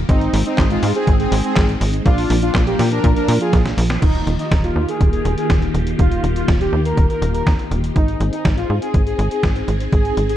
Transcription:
0.09 G#1 G#3 C4 D#4, kick, closed hi-hat
0.21 closed hi-hat
0.33 G#1, open hi-hat
0.46 C4 D#4, closed hi-hat
0.58 G#1, kick, snare, clap, closed hi-hat
0.71 G#3 F4, closed hi-hat
0.83 G#2, open hi-hat
0.95 C4 G#4, closed hi-hat
1.07 G#1, kick, closed hi-hat
1.20 C4 G#4, closed hi-hat
1.32 G#1, open hi-hat
1.44 C4 G#4, closed hi-hat
1.56 G#1, kick, snare, clap, closed hi-hat
1.69 closed hi-hat
1.81 G#1, open hi-hat
1.94 closed hi-hat
2.05 A#1 F3 A#3 D4 F4, kick, closed hi-hat
2.18 open hi-hat
2.30 A#1, open hi-hat
2.42 D4 F4, closed hi-hat
2.55 A#1, kick, snare, clap, closed hi-hat
2.67 A#3 G4, closed hi-hat
2.79 A#2, snare, open hi-hat
2.92 D4 A#4, closed hi-hat
3.04 A#2, kick, closed hi-hat
3.16 D4 A#4, closed hi-hat
3.28 A#2, open hi-hat
3.41 F4 G#4, closed hi-hat
3.53 A#1, kick, snare, closed hi-hat
3.66 snare, closed hi-hat
3.78 A#1, open hi-hat
3.90 snare
4.02 D#1 D#3 A#3 D#4 F4 G4, kick, closed hi-hat, crash
4.15 closed hi-hat
4.27 D#1, closed hi-hat
4.39 D#4, closed hi-hat
4.51 D#1, kick, snare, closed hi-hat
4.64 F4, closed hi-hat
4.76 D#2
4.89 G#4, closed hi-hat
5.01 D#1, kick, closed hi-hat
5.13 G#4, closed hi-hat
5.25 D#1, closed hi-hat
5.38 G#4, closed hi-hat
5.50 D#1, kick, snare, closed hi-hat
5.62 closed hi-hat
5.74 D#1, closed hi-hat
5.87 closed hi-hat
5.99 D#1 F4, kick, closed hi-hat
6.12 closed hi-hat
6.24 D#1, closed hi-hat
6.36 F4, closed hi-hat
6.48 D#1, kick, snare, closed hi-hat
6.61 G4, closed hi-hat
6.73 D#2
6.85 A#4, closed hi-hat
6.97 D#1, kick, closed hi-hat
7.10 A#4, closed hi-hat
7.22 D#1, closed hi-hat
7.34 A#4, closed hi-hat
7.47 D#2, kick, snare, closed hi-hat
7.59 closed hi-hat
7.71 D#1, closed hi-hat
7.84 closed hi-hat
7.96 G#1 C4 D#4 G#4, kick, closed hi-hat
8.08 closed hi-hat
8.20 G#1, closed hi-hat
8.33 D#4, closed hi-hat
8.45 G#1, kick, snare, closed hi-hat
8.57 F4, closed hi-hat
8.70 G#2
8.82 G#4, closed hi-hat
8.94 G#1, kick, closed hi-hat
9.06 G#4, closed hi-hat
9.19 G#1, closed hi-hat
9.31 G#4, closed hi-hat
9.43 G#1, kick, snare, closed hi-hat
9.56 closed hi-hat
9.68 G#1, closed hi-hat
9.80 closed hi-hat
9.92 G#1 G#4, kick, closed hi-hat
10.05 closed hi-hat
10.17 G#1, closed hi-hat
10.29 G#4, closed hi-hat

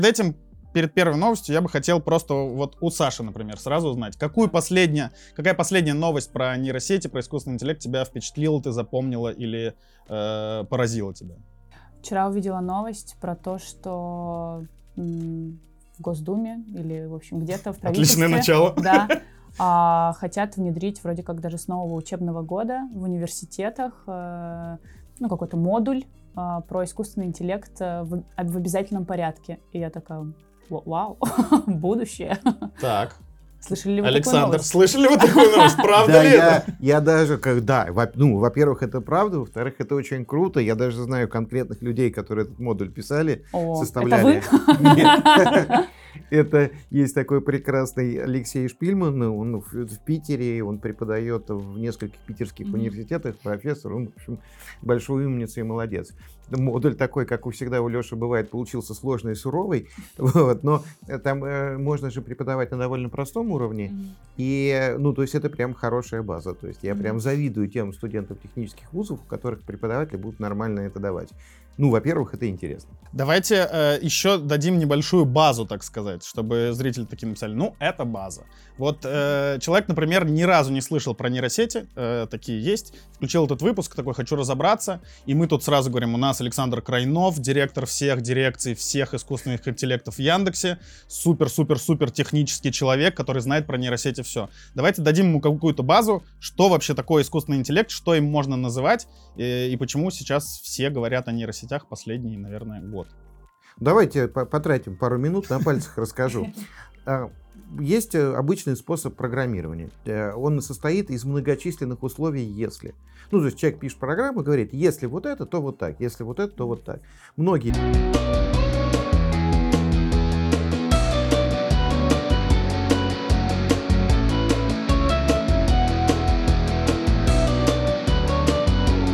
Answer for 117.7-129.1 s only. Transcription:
Already playing: B1
117.74 B2 F#4, closed hi-hat
117.94 F#3, kick, closed hi-hat
118.14 B1 B3 D5, snare, closed hi-hat, tambourine
118.33 D4, kick, closed hi-hat
118.53 B1 C#5, kick, closed hi-hat
118.73 D4, closed hi-hat
118.93 B3, snare, closed hi-hat, tambourine
119.13 E2 E3, kick, closed hi-hat
119.32 E3 G#4, closed hi-hat
119.53 B3, kick, closed hi-hat
119.72 E2 E3, snare, closed hi-hat, tambourine
119.92 B3, kick, closed hi-hat
120.12 E2 G#4, kick, closed hi-hat
120.32 B3, closed hi-hat
120.52 E3, snare, closed hi-hat, tambourine
120.72 B3, snare, closed hi-hat
120.91 B1 B2 F#3 B3 D4 F#4 E5, kick, closed hi-hat, crash
121.11 B2 F#3 B3 D4 F#4 D5, closed hi-hat
121.31 B2 F#3 B3 D4 F#4 D5, snare, clap, closed hi-hat, tambourine
121.51 B2 F#3 B3 D4 F#4, snare, closed hi-hat
121.70 D2 B2 F#3 B3 D4 F#4 B4, kick, closed hi-hat
121.91 B2 F#3 B3 D4 F#4 C#5, snare, closed hi-hat
122.10 B2 F#3 B3 D4 F#4 D5, snare, clap, closed hi-hat, tambourine
122.30 G1 B2 F#3 B3 D4 F#4 B4, kick, closed hi-hat
122.50 F#1 F#3 A3 C#4 F#4 A4, kick, closed hi-hat
122.70 F#3 A3 C#4 F#4, closed hi-hat
122.90 F#3 A3 C#4 F#4 B4, snare, clap, closed hi-hat, tambourine
123.10 F#3 A3 C#4 F#4, closed hi-hat
123.30 F#1 F#3 A3 C#4 F#4, kick, closed hi-hat
123.49 F#3 A3 C#4 F#4, snare, closed hi-hat
123.69 F#3 A3 C#4 F#4, snare, clap, closed hi-hat, tambourine
123.89 F#2 F#3 A3 C#4 F#4, kick, closed hi-hat
124.09 A1 A2 E3 A3 C#4 E4 A4, kick, closed hi-hat
124.29 A2 E3 A3 C#4 E4 B4, closed hi-hat
124.48 A2 E3 A3 C#4 E4, snare, clap, closed hi-hat, tambourine
124.68 A2 E3 A3 C#4 E4, snare, closed hi-hat
124.87 C#2 A2 E3 A3 C#4 E4 C#5, kick, closed hi-hat
125.08 A2 E3 A3 C#4 E4 E5, closed hi-hat
125.28 A2 E3 A3 C#4 E4, snare, clap, closed hi-hat, tambourine
125.48 F1 A2 E3 A3 C#4 E4, kick, closed hi-hat
125.68 E1 E3 G#3 B3 E4 F#5, kick, closed hi-hat
125.88 E3 G#3 B3 E4, closed hi-hat
126.08 E3 G#3 B3 E4, snare, clap, closed hi-hat, tambourine
126.28 E3 G#3 B3 E4, kick, closed hi-hat
126.47 E1 E3 G#3 B3 E4, kick, closed hi-hat
126.68 E3 G#3 B3 E4, closed hi-hat
126.87 E3 G#3 B3 E4, snare, clap, closed hi-hat, tambourine
127.07 A1 E3 G#3 B3 E4, kick, closed hi-hat
127.26 B1 B2 F#3 B3 D4 E5, kick, crash
127.47 B2 F#3 B3 D4 D5, closed hi-hat
127.67 B2 F#3 B3 D4 D5, snare, clap, closed hi-hat, tambourine
127.87 B2 F#3 B3 D4, closed hi-hat
128.06 D2 B2 F#3 B3 D4 B4, kick, closed hi-hat
128.27 B2 F#3 B3 D4 C#5, snare, closed hi-hat
128.47 B2 F#3 B3 D4 D5, snare, clap, closed hi-hat, tambourine
128.67 F#2 B2 F#3 B3 D4 B4, kick, closed hi-hat
128.86 F#1 F#2 C#3 F#3 A3 C#4 A4, kick, closed hi-hat
129.06 F#2 C#3 F#3 A3 C#4, closed hi-hat

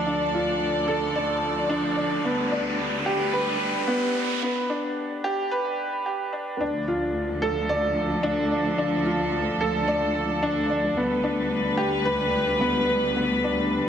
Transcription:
Already playing: D2 F3 D4 F4 A4 D5, riser
0.07 D4
0.34 F4
0.88 A4
1.16 D5
1.69 D4
1.97 D5
2.24 D2 G3 B3
2.52 D4
2.72 B4
3.06 G4
3.33 B4
3.88 B3
4.16 B4
4.42 B3
4.70 D4
5.24 G4
5.51 B4
6.06 G4
6.33 D4
6.60 D2 F3 D4
6.88 F4
7.33 A4
7.42 A4
7.69 D5
8.23 D4
8.51 D5
8.78 D4
9.05 F4
9.61 A4
9.88 D5
10.43 D4
10.70 D5
10.97 D2 G3 B3
11.07 B4
11.24 D4
11.77 G4
12.05 B4
12.61 B3
12.88 B4
13.16 B3
13.44 D4

